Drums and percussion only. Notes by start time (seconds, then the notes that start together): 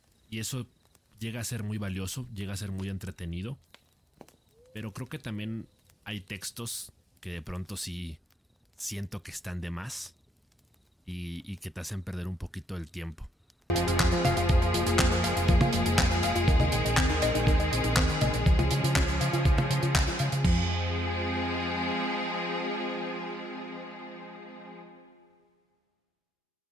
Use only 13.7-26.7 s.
13.76 closed hi-hat
13.88 closed hi-hat
14.00 kick, clap, closed hi-hat
14.12 closed hi-hat
14.25 closed hi-hat, high tom
14.37 closed hi-hat
14.49 kick, closed hi-hat
14.62 closed hi-hat
14.74 closed hi-hat
14.87 closed hi-hat
14.99 kick, clap, closed hi-hat
15.12 closed hi-hat
15.24 closed hi-hat
15.37 closed hi-hat
15.48 kick, closed hi-hat
15.61 closed hi-hat, high tom
15.73 closed hi-hat
15.86 closed hi-hat
15.98 kick, clap, closed hi-hat
16.11 closed hi-hat
16.23 closed hi-hat
16.36 closed hi-hat
16.48 kick, closed hi-hat
16.60 closed hi-hat, high tom
16.72 closed hi-hat
16.86 closed hi-hat
16.97 kick, clap, closed hi-hat
17.09 closed hi-hat
17.22 closed hi-hat
17.35 closed hi-hat
17.47 kick, closed hi-hat
17.60 closed hi-hat
17.73 closed hi-hat
17.84 closed hi-hat
17.96 kick, clap, closed hi-hat
18.10 closed hi-hat
18.21 closed hi-hat, high tom
18.34 closed hi-hat
18.46 kick, closed hi-hat
18.59 closed hi-hat, high tom
18.71 closed hi-hat
18.84 closed hi-hat
18.96 kick, clap, closed hi-hat
19.08 closed hi-hat
19.21 closed hi-hat
19.33 closed hi-hat
19.45 kick, closed hi-hat
19.58 closed hi-hat, high tom
19.71 closed hi-hat
19.83 closed hi-hat
19.95 kick, clap, closed hi-hat
20.08 closed hi-hat
20.19 closed hi-hat
20.32 closed hi-hat
20.45 kick, crash